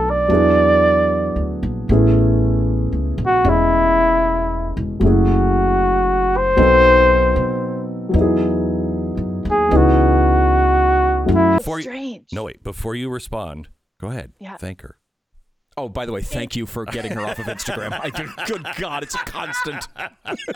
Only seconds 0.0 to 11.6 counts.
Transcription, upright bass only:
0.00 0.25 B1 medium
0.30 1.31 E2 medium
1.36 1.60 D2 medium
1.63 1.87 A#1 medium
1.89 2.90 A1 medium
2.92 3.17 C#2 soft
3.18 3.43 A#1 medium
3.44 4.73 E1 medium
4.77 5.00 E1 medium
5.01 6.53 F#1 medium
6.57 7.32 B1 medium
7.36 8.10 B2 medium
8.14 9.14 E2 medium
9.17 9.42 F#2 medium
9.45 9.69 D#2 medium
9.71 11.24 C#2 medium
11.28 11.58 F#2 medium

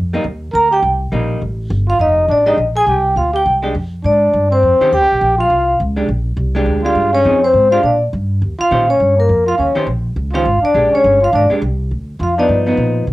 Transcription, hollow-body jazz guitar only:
0.13 0.24 G3 medium
0.13 0.24 A#3 medium
0.13 0.24 D#4 medium
1.12 1.41 G3 medium
1.12 1.41 A#3 medium
1.12 1.42 D#4 medium
2.46 2.57 G#3 medium
2.46 2.57 D4 medium
2.46 2.57 G4 medium
3.63 3.73 G#3 soft
3.63 3.74 D4 medium
3.63 3.74 G4 medium
4.81 4.91 D#3 medium
4.81 4.91 C#4 medium
4.81 4.91 G4 medium
4.81 4.91 C5 medium
5.96 6.07 G#3 medium
5.96 6.07 D4 medium
5.96 6.08 G4 medium
6.55 6.82 G#3 medium
6.55 6.83 D4 medium
6.55 6.83 G4 medium
6.85 7.23 G#3 medium
6.85 7.23 D4 medium
6.85 7.23 G4 medium
7.25 7.41 F3 soft
7.25 7.41 C4 soft
7.25 7.41 D#4 soft
7.25 7.41 G#4 medium
7.72 7.82 G#3 soft
7.72 7.83 D4 soft
7.72 7.83 G4 medium
8.71 8.87 D#3 soft
8.71 8.87 C#4 medium
8.71 8.87 G4 medium
8.71 8.87 C5 medium
9.75 9.86 D#3 medium
9.75 9.86 C#4 medium
9.75 9.86 G4 medium
9.75 9.86 C5 medium
10.33 10.44 D#3 medium
10.33 10.44 C#4 medium
10.33 10.45 G4 medium
10.33 10.45 C5 medium
10.74 11.18 G#3 soft
10.74 11.18 D4 medium
10.74 11.18 G4 medium
11.50 11.61 G#3 medium
11.50 11.61 D4 medium
11.50 11.61 G4 medium
12.38 12.65 F3 soft
12.38 12.66 B3 medium
12.38 12.66 D#4 medium
12.66 13.05 F3 medium
12.66 13.05 B3 medium
12.66 13.06 D#4 medium

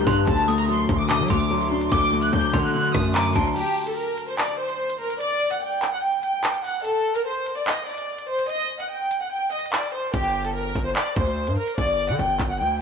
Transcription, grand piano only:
0.00 0.27 D3 medium
0.00 0.30 G3 loud
0.00 0.29 A#3 medium
0.00 0.07 D4 medium
0.07 0.27 D4 medium
0.27 0.88 D3 medium
0.48 1.29 A3 medium
0.69 1.49 F#3 medium
0.89 1.08 D3 medium
1.09 1.90 D3 medium
1.30 2.11 A3 medium
1.51 2.32 F#3 medium
1.71 2.74 D4 medium
1.92 2.52 D3 medium
2.12 2.93 A3 medium
2.33 3.14 F#3 medium
2.53 2.73 D3 medium
2.74 3.56 D3 medium
2.95 3.56 A3 medium
3.15 3.56 F#3 medium
3.36 3.56 D4 medium

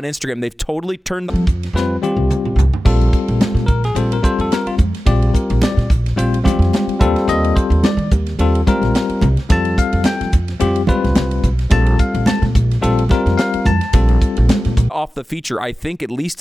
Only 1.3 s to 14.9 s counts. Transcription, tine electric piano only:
1.30 1.43 G3 medium
1.30 1.43 C4 medium
1.30 1.44 F4 medium
1.30 1.44 A4 medium
1.74 1.95 G3 medium
1.74 1.95 C4 medium
1.74 1.95 F4 medium
1.74 1.96 B4 medium
2.02 2.62 G3 medium
2.02 2.62 C4 medium
2.02 2.62 F4 medium
2.02 2.62 G4 medium
2.85 3.65 G3 medium
2.85 3.65 C4 medium
2.85 3.65 F4 medium
2.85 3.65 A4 medium
3.66 3.82 A#4 medium
3.85 3.96 G#4 medium
3.96 4.16 G3 medium
3.96 4.16 C4 medium
3.96 4.17 F4 medium
3.96 4.12 A4 medium
3.96 4.17 C5 medium
4.13 4.24 A#4 medium
4.23 4.83 G3 medium
4.23 4.83 C4 medium
4.23 4.66 F4 medium
4.23 4.40 A4 medium
4.23 4.39 C5 medium
4.41 4.52 A4 medium
4.53 4.67 A#4 medium
4.67 4.74 F4 medium
5.06 5.86 G3 medium
5.06 5.86 C4 medium
5.06 5.86 F4 medium
5.06 5.86 G4 medium
5.06 5.34 D5 medium
5.34 5.61 A#4 medium
5.63 5.90 D5 medium
6.16 6.37 G3 medium
6.16 6.38 C4 medium
6.16 6.38 F4 medium
6.16 6.38 C5 medium
6.44 6.98 G3 medium
6.44 6.99 C4 medium
6.44 6.99 F4 medium
6.44 7.00 G4 medium
7.00 7.89 G3 medium
7.00 7.90 C4 medium
7.00 7.90 F4 medium
7.00 7.90 A4 medium
7.29 7.56 D#5 medium
7.56 7.83 C5 medium
7.85 8.11 D5 medium
8.39 8.60 G3 medium
8.39 8.60 C4 medium
8.39 8.61 F4 medium
8.39 8.61 A4 medium
8.67 9.27 G3 medium
8.67 9.27 C4 medium
8.67 9.27 F4 medium
8.67 9.27 A#4 medium
9.49 10.29 G3 medium
9.49 10.29 C4 medium
9.49 10.29 F4 medium
9.49 10.30 A4 medium
9.49 9.78 A5 loud
9.78 10.05 F5 medium
10.06 10.33 G5 medium
10.60 10.81 G3 medium
10.60 10.81 C4 medium
10.60 10.81 F4 medium
10.60 10.81 G4 medium
10.87 11.48 G3 medium
10.87 11.48 C4 medium
10.87 11.48 F4 medium
10.87 11.48 B4 medium
11.70 12.50 G3 medium
11.70 12.51 C4 medium
11.70 12.51 F4 medium
11.70 12.51 A4 medium
11.70 11.99 A5 medium
11.99 12.26 F5 medium
12.27 12.44 A5 medium
12.82 13.03 G3 medium
12.82 13.03 C4 medium
12.82 13.03 F4 medium
12.82 13.03 A4 medium
13.10 13.70 G3 medium
13.10 13.70 C4 medium
13.10 13.70 F4 medium
13.10 13.71 A#4 medium
13.37 13.65 F5 medium
13.66 14.45 A5 medium
13.94 14.73 G3 medium
13.94 14.73 C4 medium
13.94 14.73 F4 medium
13.94 14.74 A4 medium

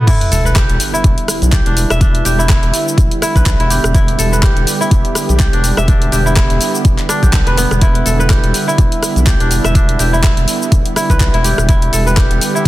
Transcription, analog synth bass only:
0.32 0.66 E1 loud
0.69 0.78 E1 medium
1.04 1.16 E1 loud
1.42 1.62 B1 medium
1.66 1.86 E1 loud
1.90 2.22 E1 loud
2.25 2.59 E1 loud
2.63 2.72 E1 medium
2.98 3.09 E1 loud
3.35 3.55 B1 medium
3.60 3.79 E1 loud
3.84 4.16 E1 loud
4.19 4.53 E1 loud
4.56 4.65 E1 medium
4.91 5.03 E1 loud
5.29 5.49 B1 medium
5.53 5.73 E1 loud
5.77 6.09 E1 loud
6.12 6.46 E1 loud
6.50 6.59 E1 medium
6.85 6.96 E1 loud
7.23 7.42 B1 medium
7.47 7.66 E1 medium
7.71 8.03 E1 medium
8.06 8.40 E1 loud
8.44 8.52 E1 medium
8.78 8.90 E1 loud
9.16 9.36 B1 medium
9.40 9.60 E1 loud
9.65 9.96 E1 loud
9.99 10.33 E1 loud
10.37 10.46 E1 medium
10.72 10.83 E1 loud
11.10 11.29 B1 medium
11.34 11.53 E1 loud
11.58 11.90 E1 loud
11.93 12.27 E1 loud
12.30 12.39 E1 medium

